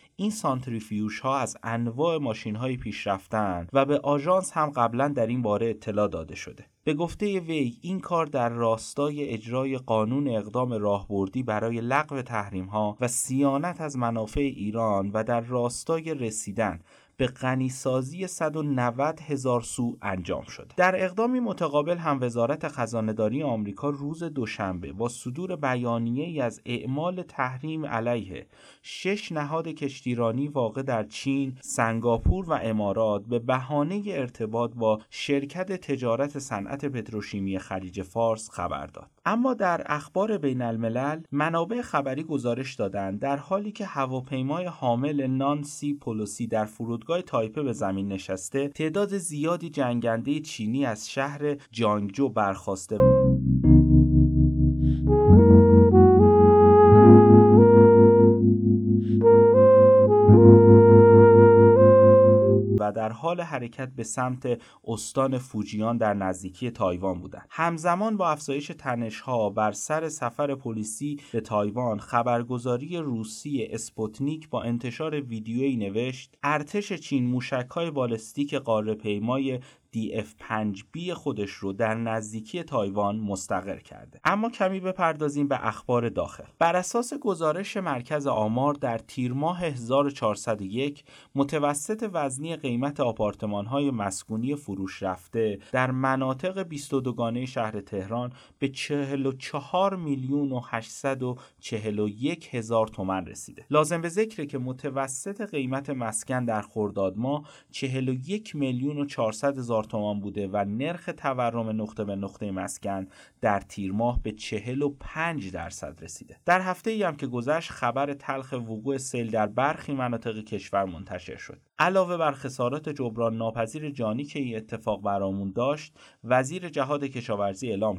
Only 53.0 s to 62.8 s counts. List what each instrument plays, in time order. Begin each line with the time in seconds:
Already playing: tine electric piano C2 C3 F3 G3 A#3 C4 D#4, flugelhorn C5
53.64 tine electric piano C#2 C#3 E3 B3 D#4
55.08 flugelhorn G#4
55.28 tine electric piano F#2 F#3
55.33 tine electric piano G#3 A#3, flugelhorn A#4
55.39 tine electric piano E4
55.92 flugelhorn F#4
56.20 flugelhorn G#4
56.92 tine electric piano G#2 G#3
56.97 tine electric piano A#3 C4
57.03 tine electric piano F4
57.58 flugelhorn A#4
59.24 flugelhorn A#4
59.54 flugelhorn C5
60.08 flugelhorn G#4
60.28 tine electric piano G#2 G#3 A#3
60.33 tine electric piano C4 F4
60.37 flugelhorn A#4
61.76 flugelhorn C5
62.42 tine electric piano G4